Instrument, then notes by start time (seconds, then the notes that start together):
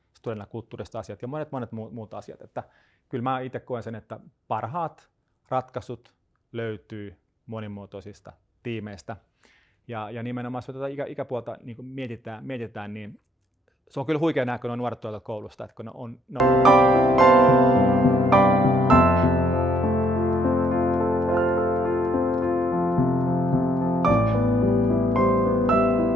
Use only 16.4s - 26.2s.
grand piano
Already playing: C2 G2 C3 G3 B3 C4 E4 G4 C5 E5 F5 A5 C6 E6
16.45 G4
16.65 C4 D5 G5 B5 D6
16.94 E4
17.18 B3 C5 F5 A5 C6
17.48 C3
17.75 G2
18.04 C3
18.32 G2 D5 G5 B5 D6
18.64 C3
18.90 F2 E5 A5 C6 E6
19.23 C3
19.53 F3
19.83 A3
20.16 F4
20.44 C4
20.71 F4
21.00 A4
21.28 F4 C5 F5
21.34 A5 F6
21.57 A4
21.85 F4
22.14 C4
22.42 F4
22.72 F3
22.98 C3
23.27 F3
23.53 C3
23.81 F3
24.05 A1 D5 D6
24.34 B3
24.63 G3
24.90 E4
25.16 G3 C5 C6
25.46 B3
25.69 G3 E5 E6
25.99 E4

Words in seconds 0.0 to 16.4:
sitten kulttuurista asiat ja monet monet muut asiat. Että kyllä mä itse koen sen, että parhaat ratkaisut löytyy monimuotoisista tiimeistä. Ja, ja nimenomaan jos tätä ikä, ikäpuolta niin mietitään, mietitään, niin se on kyllä huikea nähdä, kun on nuoret tuolta koulusta, että kun ne on, ne